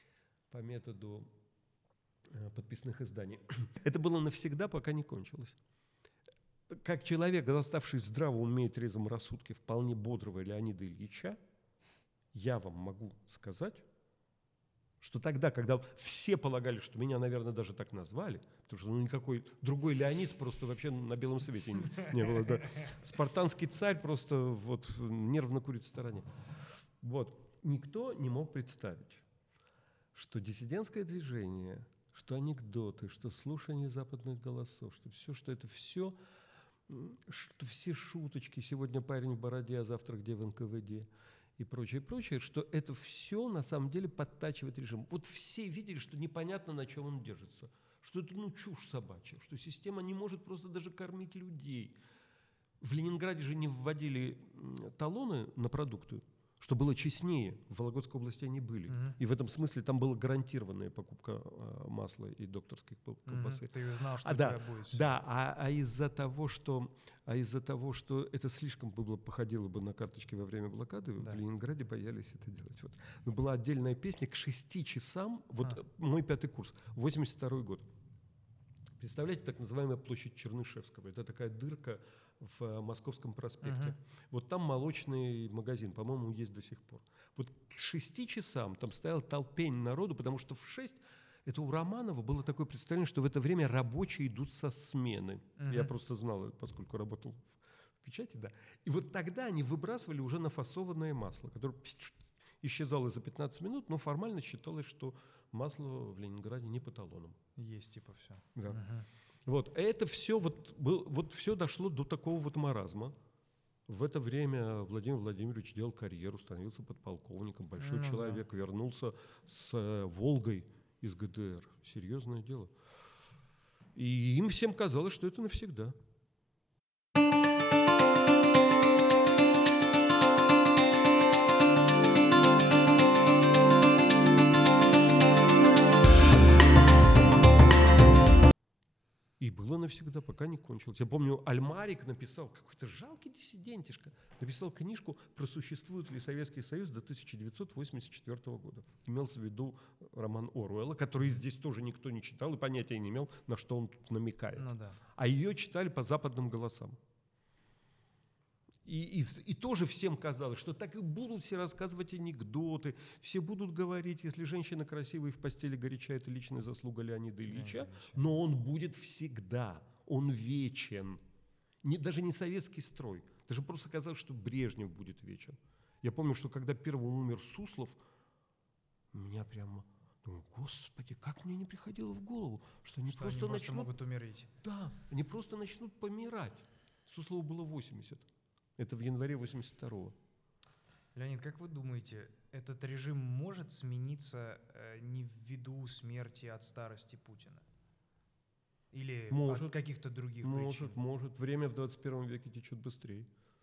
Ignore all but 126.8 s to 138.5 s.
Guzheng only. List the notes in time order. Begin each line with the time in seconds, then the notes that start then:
127.15 D4
127.32 D4
127.44 D5
127.60 A4
127.71 D4
127.87 F4
127.99 C4
128.15 F4
128.27 D4
128.43 D4
128.54 C4
128.70 A4
128.82 D4
128.98 C5
129.10 C4
129.26 F4
129.38 D4
129.54 D4
129.66 D5
129.82 A4
129.93 D4
130.09 F4
130.21 C4
130.37 F4
130.49 D4
130.65 D4
130.77 C4
130.93 A4
131.04 D4
131.21 C5
131.32 C4
131.48 F4
131.60 D4
131.76 D4
131.88 D5
132.03 A4
132.15 D4
132.31 F4
132.43 C4
132.59 F4
132.71 D4
132.87 D4
132.99 C4
133.15 A4
133.27 D4
133.42 C5
133.54 C4
133.70 F4
133.82 D4
133.98 D4
134.10 D5
134.26 A4
134.38 D4
134.53 F4
134.65 C4
134.81 F4
134.93 D4
135.09 D4
135.20 C4
135.36 A4
135.48 D4
135.64 C5
135.76 C4
135.92 F4
136.04 D4
136.20 D4
136.32 D5
136.48 A4
136.60 D4
136.76 F4
136.88 C4
137.04 F4
137.15 D4
137.31 D4
137.43 C4
137.59 A4
137.71 D4
137.87 C5
137.99 C4
138.15 F4
138.26 D4
138.43 D4